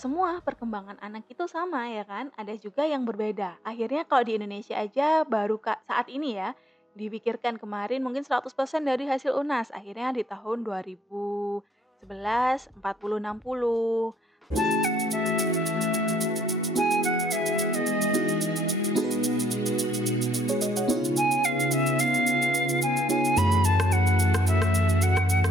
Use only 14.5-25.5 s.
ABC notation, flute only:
X:1
M:4/4
L:1/16
Q:"Swing 16ths" 1/4=109
K:F#dor
V:1 name="Flute"
a2 f2 e3 e6- e z2 | g2 f2 e3 d6- d z2 | z16 | g2 ^e2 =e2 ^e6 g2 g2 |
b2 a2 f4 e4 f3 z |]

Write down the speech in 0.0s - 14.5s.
semua perkembangan anak itu sama ya kan, ada juga yang berbeda. Akhirnya kalau di Indonesia aja baru saat ini ya, dipikirkan kemarin mungkin 100% dari hasil UNAS. Akhirnya di tahun 2011 40-60,